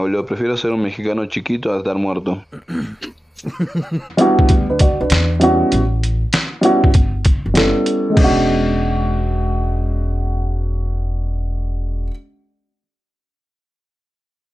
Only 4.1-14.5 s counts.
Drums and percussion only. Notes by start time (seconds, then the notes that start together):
4.18 closed hi-hat
4.39 kick
4.49 kick, closed hi-hat
4.79 kick, closed hi-hat
5.10 snare, closed hi-hat
5.41 closed hi-hat
5.72 closed hi-hat
6.03 closed hi-hat
6.33 snare, closed hi-hat
6.63 closed hi-hat
6.84 kick
6.94 kick, closed hi-hat
7.25 kick, closed hi-hat
7.55 snare, closed hi-hat
7.86 closed hi-hat
8.17 kick, crash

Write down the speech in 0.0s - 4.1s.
boludo. Prefiero ser un mexicano chiquito a estar muerto.